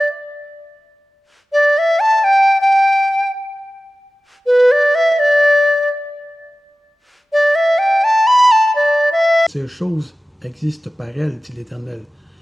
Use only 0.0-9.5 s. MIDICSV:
0, 0, Header, 1, 2, 480
1, 0, Start_track
1, 0, Tempo, 729040
1, 528, Time_signature, 2, 2, 24, 8
1, 3415, Tempo, 718563
1, 6275, End_track
2, 0, Start_track
2, 0, Title_t, "Dizi"
2, 0, Program_c, 0, 73
2, 1007, Note_on_c, 0, 74, 72
2, 1174, Note_on_c, 0, 76, 72
2, 1184, Note_off_c, 0, 74, 0
2, 1316, Note_on_c, 0, 81, 80
2, 1326, Note_off_c, 0, 76, 0
2, 1438, Note_off_c, 0, 81, 0
2, 1438, Note_on_c, 0, 81, 53
2, 1474, Note_on_c, 0, 79, 82
2, 1484, Note_off_c, 0, 81, 0
2, 1717, Note_off_c, 0, 79, 0
2, 1721, Note_on_c, 0, 79, 73
2, 2180, Note_off_c, 0, 79, 0
2, 2938, Note_on_c, 0, 71, 68
2, 3104, Note_on_c, 0, 74, 80
2, 3114, Note_off_c, 0, 71, 0
2, 3259, Note_on_c, 0, 76, 87
2, 3269, Note_off_c, 0, 74, 0
2, 3370, Note_off_c, 0, 76, 0
2, 3370, Note_on_c, 0, 76, 53
2, 3419, Note_on_c, 0, 74, 77
2, 3429, Note_off_c, 0, 76, 0
2, 3894, Note_off_c, 0, 74, 0
2, 4846, Note_on_c, 0, 74, 73
2, 4996, Note_on_c, 0, 76, 73
2, 5006, Note_off_c, 0, 74, 0
2, 5150, Note_on_c, 0, 79, 80
2, 5160, Note_off_c, 0, 76, 0
2, 5322, Note_on_c, 0, 81, 87
2, 5332, Note_off_c, 0, 79, 0
2, 5475, Note_on_c, 0, 83, 94
2, 5485, Note_off_c, 0, 81, 0
2, 5639, Note_on_c, 0, 81, 84
2, 5649, Note_off_c, 0, 83, 0
2, 5745, Note_off_c, 0, 81, 0
2, 5745, Note_on_c, 0, 81, 53
2, 5794, Note_off_c, 0, 81, 0
2, 5798, Note_on_c, 0, 74, 70
2, 6029, Note_off_c, 0, 74, 0
2, 6045, Note_on_c, 0, 76, 82
2, 6275, Note_off_c, 0, 76, 0
2, 6275, End_track
0, 0, End_of_file